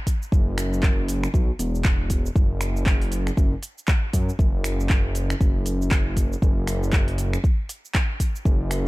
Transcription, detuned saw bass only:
0.32 F#1
1.34 B1
1.59 E1
2.35 F#1
3.37 F#1
4.13 F#2
4.39 F#1
5.41 F#1
6.42 F#1
8.45 F#1

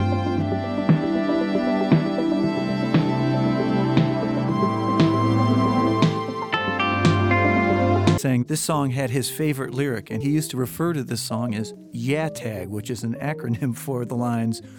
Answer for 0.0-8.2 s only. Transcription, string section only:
Already playing: F4 C5 G5
0.38 D4 G4 E5
2.43 C4 A4
4.48 A3 G4 C6
6.54 G3 F4 C5

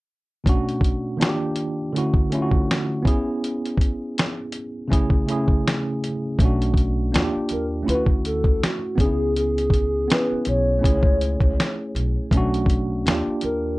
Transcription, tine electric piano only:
0.44 B2 A3 C#4 D4
0.49 F#4
1.17 D#3 A#3 D4
1.21 F4 F#4
1.29 G4
1.93 D3 A3 C#4
1.97 E4 F#4
2.30 D3 A3 C#4
2.35 E4 F4
2.42 F#4
3.03 B3 C#4 E4
3.08 G#4
4.88 C#3 A3 C#4
4.92 E4 G#4
5.26 C#3 A3 C#4 E4
5.32 G#4
6.40 A3 C#4 D4
6.45 F#4
7.12 A#3 D4 F4
7.18 F#4
7.24 G4
7.83 A3 C#4 E4
7.88 F4
7.95 F#4
8.95 B3 C#4 D4
9.01 G#4
9.06 E4
10.08 B3 C#4 E4
10.13 G#4
10.79 A3 C#4 E4
10.84 G#4
12.32 A3 C#4 D4
12.37 F#4
13.06 A#3 D4 F4
13.11 G4

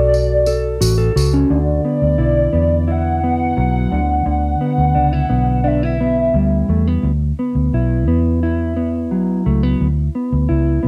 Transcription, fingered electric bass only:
Already playing: B1
0.81 A1
1.16 C#2
1.50 D2
2.02 D2
2.18 B1
2.53 E2
3.57 B1
3.92 D2
4.26 D2
4.78 D2
4.96 C#2
5.30 B1
6.34 D2
6.69 E2
7.03 D2
7.55 D2
7.73 B1
8.07 E2
9.11 B1
9.46 C#2
9.80 D2
10.32 D2
10.50 C#2
10.84 B1

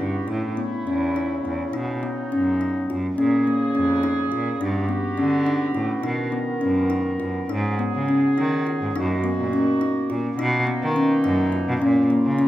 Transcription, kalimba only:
0.00 E4
0.28 E4
0.57 B3
0.87 C#4
1.16 D#4
1.45 E4
1.73 D#4
2.03 B3
2.32 C#4
2.61 D#4
2.90 F4
3.18 C#4
3.47 A#3
3.75 C#4
4.03 D#4
4.32 F4
4.61 D4
4.89 B3
5.18 C#4
5.46 D4
5.74 E4
6.03 D#4
6.32 B3
6.61 C#4
6.90 D#4
7.20 F4
7.49 D#4
7.79 B3
8.08 C#4
8.38 D#4
8.67 F4
8.96 D#4
9.24 B3
9.53 C#4
9.81 D#4
10.10 F4
10.39 D#4
10.67 B3
10.96 C#4
11.24 D#4
11.52 F4
11.82 C#4
12.10 A#3
12.39 C#4

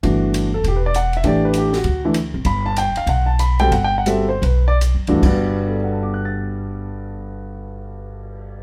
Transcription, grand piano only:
0.03 E3 A3 D4 F#4
0.54 A4
0.68 G4
0.76 B4
0.86 D5
0.96 F#5
1.17 E5
1.24 E3 A3 D4 G4 D5
1.45 B4
1.58 G4
1.76 F#4
2.05 E3 A3 D4 E4
2.46 B5
2.66 A5
2.78 G5
2.97 F5
3.09 F#5
3.26 A5
3.40 B5
3.60 G3 C4 F#4 A4 G5
3.73 F#5
3.84 G5
3.98 F#5
4.06 G3 C4 F#4 A4 E5
4.29 C5
4.44 B4
4.68 D5
5.08 G2 E3 A3 D4 F#4
5.23 G2 G3 B3 F#4 D5
5.68 A4
5.76 D5
5.84 F#5
5.93 A5
6.03 D6
6.14 F#6
6.25 A6

